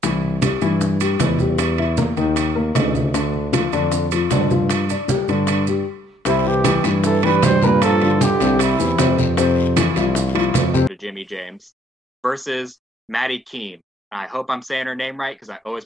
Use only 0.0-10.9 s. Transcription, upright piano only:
X:1
M:4/4
L:1/8
Q:1/4=154
K:C
V:1 name="Upright piano"
[E,E]2 [G,G] [E,E]2 [G,G] [E,E] [G,G]- | [G,G] [Ee] [_B,_B] [_E,_E]2 [B,B] [_D,E]2 | [D,D]2 [F,F] [D,D]2 [F,F] [D,D] [F,F]- | [F,F] [Dd] [G,G] [D,D]2 [G,G] z2 |
[C,Cc]2 [E,EG] [E,EG]2 [E,EG]2 [_B,,_B,_B]- | [_B,,_B,_B] [D,DF]2 [C,Cc]2 [E,EG] [C,Cc]2 | [C,Cc]2 [E,EF] [F,EF]2 [F,EF]2 [C,Cc] |]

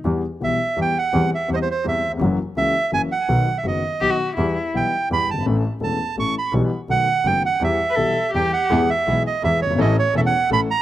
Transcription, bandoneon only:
X:1
M:3/4
L:1/16
Q:1/4=167
K:Em
V:1 name="Bandoneon"
z4 e4 g2 f2- | f2 e2 c/2 ^d/2 c c2 e3 z | z4 e4 ^g2 f2- | f3 e ^d6 z2 |
z4 g4 b2 a2 | z4 a4 ^c'2 b2 | z4 f4 g2 f2 | e8 g2 f2- |
[K:E] f2 e4 d2 e2 c2 | d2 c2 e f3 b2 ^a2 |]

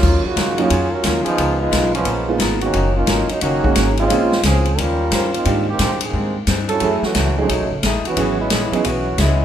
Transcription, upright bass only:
X:1
M:4/4
L:1/8
Q:"Swing" 1/4=177
K:Ebm
V:1 name="Upright bass" clef=bass
E,, z G,,2 F,,2 E,, z | D,,2 C,,2 B,,,2 A,,,2 | G,,,2 A,,, z G,,,2 A,,,2 | B,,,2 D,,2 E,,2 =G,,2 |
A,,2 B,,2 A,,2 =G,,2 | G,, z D,,2 (3=B,,, =A,,, ^F,,, A,,, z | ^G,,,2 B,,, z =B,,,2 ^C,,2 |]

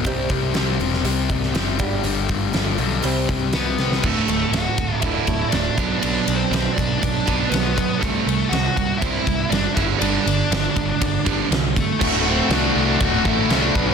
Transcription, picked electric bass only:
X:1
M:4/4
L:1/8
Q:1/4=120
K:Dmix
V:1 name="Picked electric bass" clef=bass
C,, C,, C,, E,,, C,, C,, F,,, G,,, | G,,, G,,, G,,, B,,, C,, C,, C,, C,, | D,,, D,,, D,,, D,,, D,,, D,,, D,,, B,,, | B,,, B,,, B,,, B,,, B,,, B,,, B,,,2 |
C,, C,, C,, C,, C,, C,, F,,, G,,, | G,,, G,,, G,,, G,,, G,,, G,,, C,,2 | D,,,2 C,, C,, D,,, A,,, C,, B,,, |]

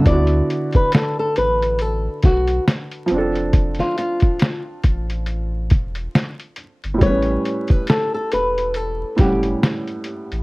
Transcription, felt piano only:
X:1
M:4/4
L:1/8
Q:"Swing 16ths" 1/4=69
K:D
V:1 name="Felt piano"
[D,B,EF]6- [D,B,EF] [=F,=CDA]- | [=F,=CDA]6- [F,CDA] z | [A,,G,B,CB]4- [A,,G,B,CB] [A,,G,Cf]3 |]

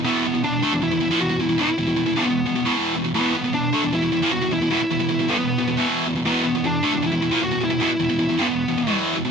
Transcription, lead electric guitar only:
X:1
M:4/4
L:1/8
Q:1/4=155
K:Clyd
V:1 name="Lead electric guitar"
B,2 D2 E2 F E | E3 B,3 z2 | B,2 D2 E2 F E | E3 B,3 z2 |
B,2 D2 E2 F E | E3 B,3 z2 |]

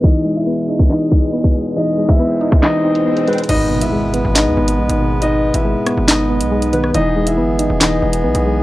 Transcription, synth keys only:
X:1
M:4/4
L:1/8
Q:1/4=139
K:G#m
V:1 name="Synth keys" clef=bass
E, G, B, D E, D B, G, | E, G, B, D E, D B, G, | G,, B,, G, B, D B, G, B,,- | B,,2 G, B, D B, G, D, |
E, G, B, D E, D B, G, |]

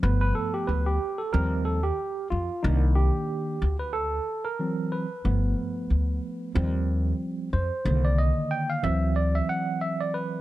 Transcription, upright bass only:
X:1
M:4/4
L:1/16
Q:"Swing 16ths" 1/4=92
K:Dphr
V:1 name="Upright bass" clef=bass
G,,,2 z2 D,,2 z2 E,,4 z2 F,, z | C,,3 z3 D,,4 z6 | G,,,2 z2 D,,2 z2 E,,4 z2 F,, z | C,,3 z3 D,,4 z6 |]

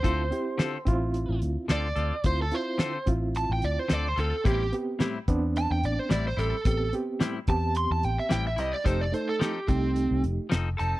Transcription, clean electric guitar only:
X:1
M:4/4
L:1/8
Q:"Swing 16ths" 1/4=109
K:Am
V:1 name="Clean electric guitar"
[D,CFA] z [D,CFA] z3 [D,CFA] [CFA] | z2 [D,CFA] z3 [D,CFA] [CFA] | [A,,G,CE] z [A,,G,CE] z3 [A,,G,CE] [G,CE] | z2 [A,,G,CE] z3 [A,,G,CE] [G,CE] |
[F,C_EA] z [F,CEA] z3 [F,CEA] [CEA] |]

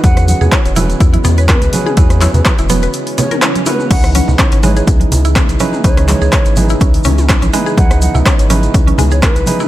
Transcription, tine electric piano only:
X:1
M:4/4
L:1/8
Q:"Swing 16ths" 1/4=124
K:C#m
V:1 name="Tine electric piano"
[CFGB]3 [CFGB]4 [CFGB] | [CFGB]3 [CFGB]4 [CFGB] | [DEGB]3 [DEGB]4 [DEGB] | [DEGB]3 [DEGB]4 [DEGB] |
[DEGB]3 [DEGB]4 [DEGB] |]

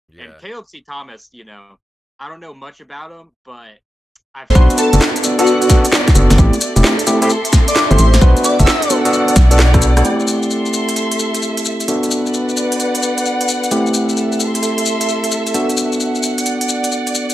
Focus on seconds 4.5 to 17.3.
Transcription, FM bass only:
X:1
M:4/4
L:1/16
Q:"Swing 16ths" 1/4=131
K:Ador
V:1 name="FM bass" clef=bass
B,,, z2 F,,, z8 z2 F,,, F,,, | A,,, z2 E,,, z8 z G,,, A,,,2 | B,,, z2 F,,, z6 B,,,6 | z16 |
z16 | z16 | z16 |]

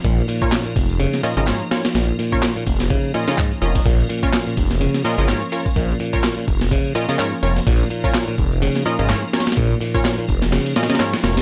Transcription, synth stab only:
X:1
M:4/4
L:1/16
Q:"Swing 16ths" 1/4=126
K:Bbm
V:1 name="Synth stab"
z3 [DFBd]2 z4 z [DFBe] [DFBe] [DFBd] z [DFBd] z | z3 [DFBd]2 z4 z [DFBe] [DFBe] z2 [DFBe]2 | z3 [DFBd]2 z4 z [DFBe] [DFBe] [DFBd] z [DFBd] z | z3 [DFBd]2 z4 z [DFBe] [DFBe] [DFBd] z [DFBd] z |
z3 [DFBd]2 z4 z [DFBe] [DFBe] [DFBd] z [DFBd] z | z3 [DFBd]2 z4 z [DFBe] [DFBe] [DFBd] z [DFBd] z |]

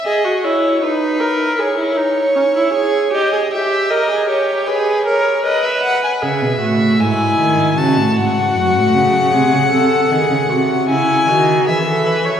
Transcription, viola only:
X:1
M:4/4
L:1/16
Q:1/4=78
K:C#m
V:1 name="Viola"
G F E2 D2 ^A2 G E D2 C E G2 | =G ^G =G2 ^A ^G =G2 ^G2 A2 B4 | G2 F2 E4 F8 | G2 A2 G2 F2 E2 F2 G A B c |]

